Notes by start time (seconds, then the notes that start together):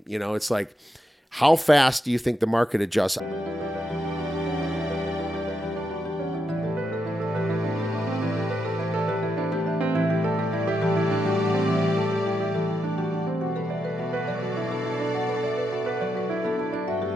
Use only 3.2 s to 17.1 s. Already playing: E2 F#3 G3 B3 D4 G4 B4 D5 G5
3.31 G4 D5
3.46 E4 B4
3.60 G3 G4 D5
3.75 B4 E5
3.90 E3 G4
4.03 D4 B4
4.18 B3 F#4 D5
4.32 D4 G4
4.47 C#4 F#5
4.61 E4 C#5
4.75 G4 E5
4.90 G3 G4 B4
5.04 G4 D5
5.19 E4 B4
5.33 G3 G4 D5
5.47 B4 E5
5.62 E3 G4
5.76 D4 B4
5.91 B3 F#4 D5
6.05 D4 G4
6.19 C#4 F#5
6.34 E4 C#5
6.48 A2 E3 E4 G4 B4 D5
6.63 A3 G4 A4
6.77 B4 C5
6.92 A4
7.06 A3 E4 C5
7.20 A4 D5
7.34 E3 G4 B4
7.49 E4 A4
7.64 B3 D4 C5
7.78 A3 G4
7.93 D4 E5
8.07 C4 B4
8.22 E3 E4 D5
8.36 A3 G4 A4
8.50 B4 C5
8.65 A4
8.79 A3 E4 C5
8.94 A4 D5
9.08 E3 G4 B4
9.22 E4 A4
9.37 B3 D4 C5
9.51 A3 G4
9.66 D4 E5
9.81 C4 B4
9.94 A2 E3 E4 G4 D5 E5
10.10 G3 G4
10.24 A4 D5
10.38 G4 A4
10.53 G3 E4 D5
10.67 G4 E5
10.81 E3 G4 A4
10.96 E4 A4
11.10 A3 D4 D5
11.24 G3 F#4 G4
11.39 D4 F#5
11.54 C4
11.68 E3 E4 E5
11.83 G3 G4
11.97 A4 D5
12.12 G4 A4
12.26 G3 E4 D5
12.40 G4 E5
12.54 E3 G4 A4
12.69 E4
12.83 A3 D4 D5
12.98 G3 F#4 G4
13.12 D4 F#5
13.27 C4 C5
13.41 B2 F#4 A4 D5 F#5
13.56 B3 A4 B4
13.70 D5 E5
13.84 B4
13.99 B3 F#4 E5
14.13 B4 F#5
14.27 F#3 A4 D5
14.42 F#4 B4
14.56 D4 E4 E5
14.71 B3 A4
14.86 E4 A5
15.00 D4 D5
15.14 F#4 F#5
15.28 B3 A4 B4
15.43 D5 E5
15.57 B4
15.72 B3 F#4 E5
15.86 B4 F#5
16.01 F#3 A4 D5
16.15 F#4 B4
16.29 D4 E4 E5
16.44 B3 A4
16.58 E4 A5
16.73 D4 D5
16.87 G2 F#4 B4 E5 G5
17.02 A3 G4 A4